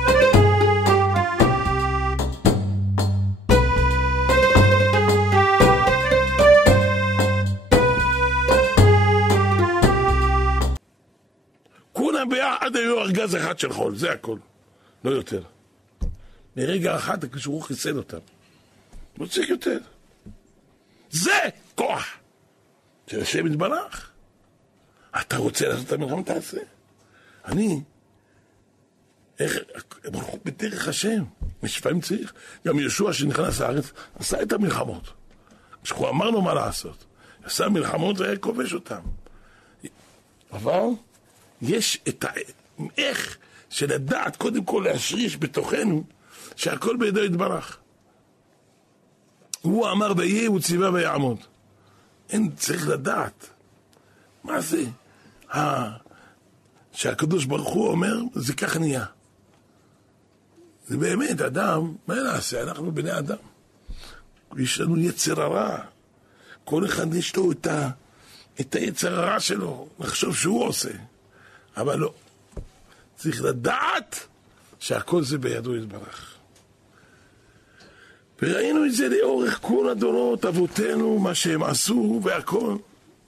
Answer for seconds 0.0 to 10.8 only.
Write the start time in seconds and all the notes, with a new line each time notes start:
Already playing: C2
0.05 C5, riq, frame drum
0.14 D5
0.19 C5, riq
0.33 G2 G#4, riq, frame drum
0.61 G#4
0.85 G4, riq, frame drum
1.07 G4
1.13 F4
1.38 C2 G4, riq, frame drum
1.42 G4
1.65 C2, riq
1.79 riq
2.19 riq, frame drum
2.32 riq
2.45 G2, riq, frame drum
2.98 riq, frame drum
3.49 C2 B4, riq, frame drum
3.76 C2, riq
3.90 riq
4.29 C5, riq, frame drum
4.37 C5
4.43 C5, riq
4.50 C5
4.55 G2 C5, riq, frame drum
4.64 C5
4.71 C5
4.80 C5
4.93 G#4
5.08 riq, frame drum
5.32 G4
5.60 C2 B4, riq, frame drum
5.87 C2 C5, riq
6.00 D5, riq
6.11 C5
6.27 riq
6.39 D5, riq, frame drum
6.54 riq
6.66 G2 C5, riq, frame drum
6.81 riq
7.19 riq, frame drum
7.46 riq
7.72 C2 B4, riq, frame drum
7.97 C2, riq
8.12 riq
8.48 C5, riq, frame drum
8.64 riq
8.77 G2 G#4, riq, frame drum
8.81 G#4
9.30 G4, riq, frame drum
9.51 G4
9.59 F4
9.82 C2 G4, riq, frame drum
10.08 C2, riq
10.22 riq
10.61 riq, frame drum